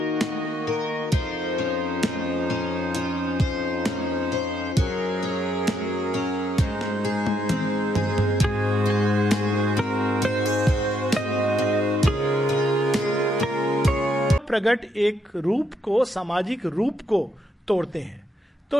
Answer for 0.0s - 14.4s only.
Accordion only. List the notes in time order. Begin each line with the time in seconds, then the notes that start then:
Already playing: D#3 A#3 F#4 D#5
1.11 F2 F3 D#4 C5
4.78 F#2 F#3 G#4 A#4
6.59 G#2 G#3 D#4 C5
8.41 G#2 G#3 F#4 C5
12.02 C#3 F4 A#4
13.84 G#4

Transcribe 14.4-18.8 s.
प्रकट एक रूप को, सामाजिक रूप को तोड़ते हैं। तो